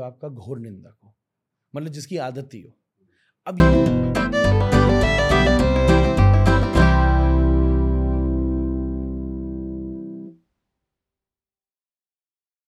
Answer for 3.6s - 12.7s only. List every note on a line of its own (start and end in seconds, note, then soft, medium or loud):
3.60 3.71 C2 loud
3.60 3.84 C3 medium
3.60 3.72 E3 medium
3.60 3.73 G3 loud
3.60 3.73 C4 loud
3.60 3.71 E4 medium
3.60 3.98 C5 medium
3.73 3.87 C4 medium
3.73 3.86 E4 medium
3.86 4.28 G1 medium
3.86 4.14 B2 medium
4.15 4.43 A2 medium
4.15 4.23 G3 medium
4.15 4.25 C4 loud
4.15 4.23 C4 medium
4.15 4.25 E4 medium
4.15 4.23 E4 medium
4.15 4.25 C5 loud
4.15 4.25 G5 loud
4.33 4.52 D5 loud
4.44 4.65 G1 medium
4.44 4.99 G2 medium
4.44 4.86 B3 medium
4.53 4.63 A4 medium
4.60 5.02 G3 medium
4.60 4.91 B4 medium
4.72 4.97 G1 medium
4.72 4.87 D3 medium
4.72 5.15 D3 medium
4.72 4.88 G3 loud
4.72 4.82 B3 medium
4.72 4.88 B3 loud
4.72 4.82 G4 medium
4.72 4.86 G4 loud
4.72 4.83 D5 medium
4.72 4.83 G5 loud
4.87 5.02 B3 medium
4.87 5.29 D4 medium
4.87 5.01 G4 medium
4.87 5.05 D5 loud
5.01 5.26 A1 medium
5.01 5.28 D3 medium
5.01 5.31 G3 medium
5.01 5.20 E5 loud
5.18 5.58 B3 medium
5.18 5.32 D5 loud
5.29 5.55 B1 medium
5.29 5.45 D3 medium
5.29 5.45 G3 medium
5.29 5.59 G3 medium
5.29 5.40 B3 medium
5.29 5.46 B3 loud
5.29 5.40 G4 medium
5.29 5.44 G4 loud
5.29 5.41 D5 loud
5.29 5.48 E5 loud
5.29 5.41 G5 loud
5.45 5.60 B3 soft
5.45 5.60 D4 medium
5.45 5.58 G4 medium
5.45 5.60 D5 loud
5.59 6.02 C2 loud
5.59 6.14 C3 medium
5.59 6.01 G3 medium
5.59 6.43 C5 loud
5.76 6.15 E4 medium
5.88 6.03 E3 medium
5.88 6.03 G3 loud
5.88 5.98 C4 medium
5.88 6.04 C4 medium
5.88 5.98 E4 medium
5.88 6.02 E4 loud
5.88 6.17 G4 medium
5.88 5.99 C5 medium
5.88 5.99 G5 loud
6.03 6.44 C4 medium
6.03 6.18 C4 soft
6.03 6.17 E4 medium
6.17 6.59 G1 medium
6.17 6.72 G2 loud
6.17 6.59 G4 medium
6.34 6.73 E4 medium
6.46 6.61 E3 medium
6.46 6.61 G3 medium
6.46 6.74 G3 medium
6.46 6.56 C4 loud
6.46 6.62 C4 medium
6.46 6.56 E4 medium
6.46 6.60 E4 medium
6.46 6.56 C5 medium
6.46 6.56 G5 medium
6.61 6.76 C4 medium
6.61 6.76 C4 soft
6.61 6.75 E4 medium
6.73 9.90 C2 loud
6.73 10.24 C3 medium
6.73 10.25 E3 medium
6.73 9.90 G3 medium
6.73 10.26 G3 medium
6.73 10.23 C4 medium
6.73 10.27 C4 medium
6.73 10.25 E4 medium
6.73 10.26 C5 medium
6.73 10.27 G5 medium
6.77 9.92 C4 medium
6.77 10.27 E4 medium
6.77 9.94 E4 medium
6.82 9.96 G4 medium